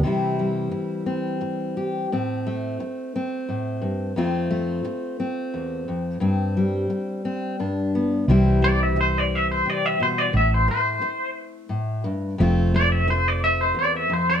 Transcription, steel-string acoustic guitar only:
\new Staff \with { instrumentName = "Steel-string acoustic guitar" } { \clef bass \time 3/4 \key c \major \tempo 4 = 87 << { <e g c' e'>8 g4 c'4 g'8 | c'8 a4 c'4. | <a c' f'>8 a4 c'4. | c'8 g4 c'8 d'8 b8 |
<e g c' e'>8 g2~ g8 | r8 a2~ a8 | <a c' f'>8 a2~ a8 | } \\ { c4 r2 | a,4 r4 a,8 g,8 | f,4 r4 e,8 f,8 | g,4 r4 g,4 |
c4 r4 c8 b,8 | a,4 r4 a,8 g,8 | f,4 r4 e,8 f,8 | } >> }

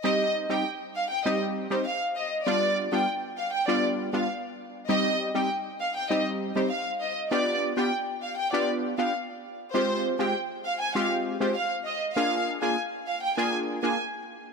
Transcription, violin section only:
\new Staff \with { instrumentName = "Violin section" } { \time 4/4 \key c \minor \tempo 4 = 99 ees''8 r16 g''16 r8 f''16 g''16 ees''16 r8 c''16 f''16 r16 ees''16 r16 | d''8 r16 g''16 r8 f''16 g''16 d''16 r8 f''16 r4 | ees''8 r16 g''16 r8 f''16 g''16 ees''16 r8 c''16 f''16 r16 ees''16 r16 | d''8 r16 g''16 r8 f''16 g''16 d''16 r8 f''16 r4 |
c''8 r16 g''16 r8 f''16 aes''16 f''16 r8 c''16 f''16 r16 ees''16 r16 | f''8 r16 aes''16 r8 f''16 g''16 aes''16 r8 aes''16 r4 | }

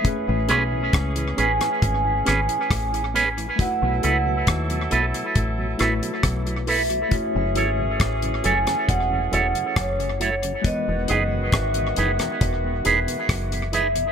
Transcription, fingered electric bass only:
\new Staff \with { instrumentName = "Fingered electric bass" } { \clef bass \time 4/4 \key e \major \tempo 4 = 68 r16 a,,16 b,,8 cis,8 a,,16 r16 gis,,8 gis,,16 r16 a,,4 | r16 b,,16 cis,8 dis,8 b,,16 r16 a,,8 a,,16 r16 b,,4 | r16 fis,,16 gis,,8 a,,8 fis,,16 r16 e,,8 e,,16 r16 fis,,4 | r16 e,,16 fis,,8 gis,,8 fis,,16 r16 e,,8 e,,16 r16 fis,,4 | }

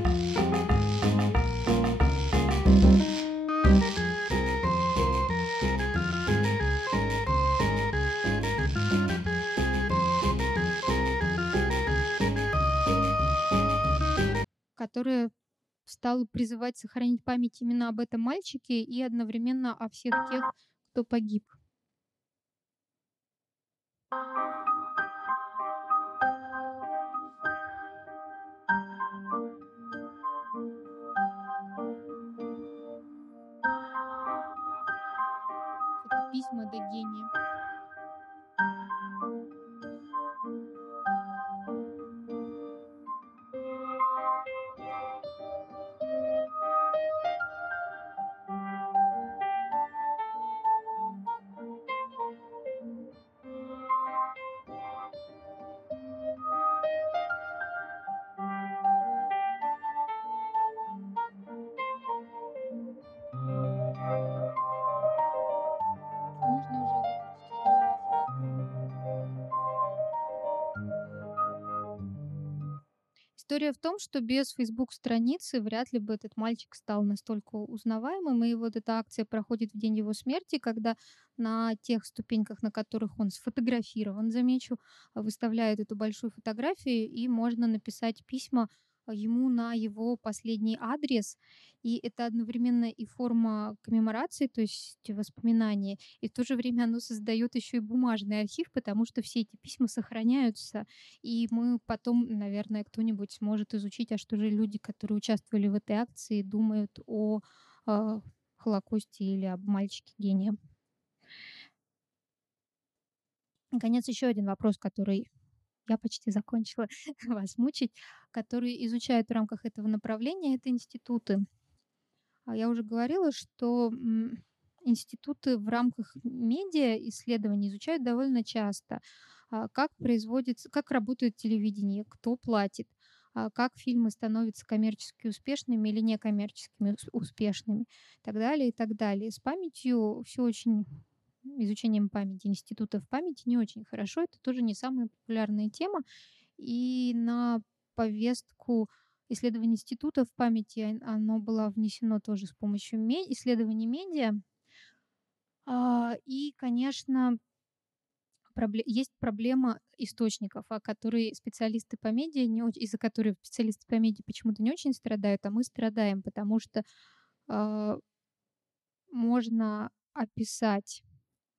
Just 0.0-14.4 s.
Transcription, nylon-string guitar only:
\new Staff \with { instrumentName = "Nylon-string guitar" } { \time 4/4 \key f \minor \tempo 4 = 182 r4 <aes c' g'>8 r4. <aes c' ees'>8 r8 | r4 <bes des' f'>8 r4. <bes des' f'>8 r8 | <g c' ees'>8 <g c' ees'>8 r2 <g c' ees'>8 r8 | r4 <c' f' aes'>8 r4. <c' f' bes'>8 r8 |
r4 <c' f' aes'>8 r4. <c' f' aes'>8 r8 | r4 <des' ees' aes'>8 r4. <des' ees' aes'>8 r8 | r4 <des' ees' f'>8 r4. <des' ees' f'>8 r8 | r4 <c' f' aes'>8 r4. <c' f' aes'>8 r8 |
r4 <c' f' aes'>8 r4. <c' f' g'>8 r8 | r4 <des' ees' aes'>8 r4. <des' ees' bes'>8 r8 | r4 <des' ees' aes'>8 r4. <des' ees' g'>8 r8 | }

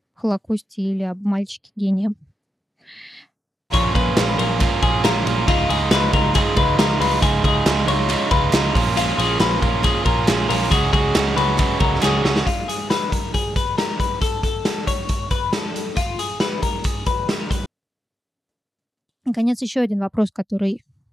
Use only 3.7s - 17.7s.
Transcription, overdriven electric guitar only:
\new Staff \with { instrumentName = "Overdriven electric guitar" } { \time 4/4 \key des \mixolydian \tempo 4 = 137 <bes, f bes des' f'>8 <bes des' f'>8 <f bes des' f'>8 <bes des' f'>8 <bes, f bes des' f'>8 <bes des' f'>8 <f bes des' f'>8 <bes des' f'>8 | <des f aes ees' f'>8 <aes ees' f'>8 <f aes ees' f'>8 <aes ees' f'>8 <des f aes ees' f'>8 <aes ees' f'>8 <f aes ees' f'>8 <aes ees' f'>8 | <des f aes ees' f'>8 <aes ees' f'>8 <f aes ees' f'>8 <aes ees' f'>8 <des f aes ees' f'>8 <aes ees' f'>8 <f aes ees' f'>8 <bes des' f'>8 | <bes, f bes des' f'>8 <bes des' f'>8 <f bes des' f'>8 <bes des' f'>8 <bes, f bes des' f'>8 <bes des' f'>8 <f bes des' f'>8 <bes des' f'>8 |
<des ges aes des' ges'>8 <aes des' ges'>8 <ges aes des' ges'>8 <aes des' ges'>8 <des ges aes des' ges'>8 <aes des' ges'>8 <ges aes des' ges'>8 <aes des' ges'>8 | r1 | r1 | r1 | }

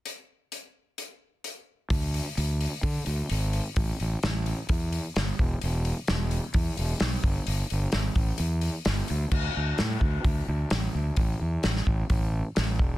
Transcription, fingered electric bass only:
\new Staff \with { instrumentName = "Fingered electric bass" } { \clef bass \time 4/4 \key d \dorian \tempo 4 = 129 r1 | d,4 d,4 d8 d,8 gis,,4 | a,,8 a,,8 a,,4 e,4 g,,8 e,,8 | e,,4 e,,4 e,8 e,,8 b,,8 g,,8 |
g,,8 g,,8 gis,,8 a,,8 e,4 g,,8 d,8 | d,8 d,8 a,8 d,8 d,8 d,8 a,,8 d,8 | a,,8 e,8 a,,8 a,,8 a,,4 a,,8 e,,8 | }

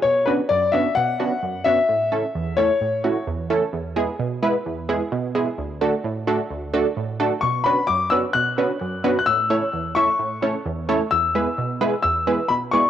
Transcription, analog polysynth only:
\new Staff \with { instrumentName = "Analog polysynth" } { \time 4/4 \key b \dorian \tempo 4 = 130 << { r8 <b cis' d' fis'>8 r8 <b cis' d' fis'>8 r8 <b cis' d' fis'>8 r8 <b cis' d' fis'>8 | r8 <a cis' e' a'>8 r8 <a cis' e' a'>8 r8 <a cis' e' fis'>8 r8 <a cis' e' a'>8 | r8 <gis b e' gis'>8 r8 <gis b e' b'>8 r8 <gis b e' gis'>8 r8 <gis b e' gis'>8 | r8 <a d' fis' a'>8 r8 <a d' fis' a'>8 r8 <a d' fis' a'>8 r8 <a d' fis' a'>8 |
r8 <b cis' d' fis' b'>8 r8 <b cis' d' fis' b'>8 r8 <b cis' d' fis' b'>8 r8 <b cis' d' fis' b'>8 | r8 <a cis' e' a' cis''>8 r8 <a cis' e' a' e''>8 r8 <a cis' e' a' cis''>8 r8 <a cis' e' a' cis''>8 | r8 <gis b e' gis' b'>8 r8 <gis b e' gis' b'>8 r8 <gis b e' gis' b'>8 r8 <gis b e' gis' d''>8 | } \\ { b,4 fis,4 b,4 fis,4 | a,4 e,4 a,4 e,4 | e,4 b,4 e,4 b,4 | d,4 a,4 d,4 a,4 |
b,4 fis,4 b,4 fis,4 | a,4 e,4 a,4 e,4 | e,4 b,4 e,4 b,4 | } >> }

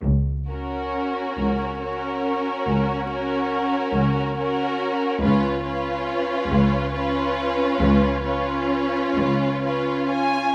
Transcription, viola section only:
\new Staff \with { instrumentName = "Viola section" } { \time 12/8 \key fis \major \tempo 4. = 46 r8 cis'4. cis'4. cis'4. cis'4 | cis'8 cis'4. cis'4. cis'4. cis'4 | }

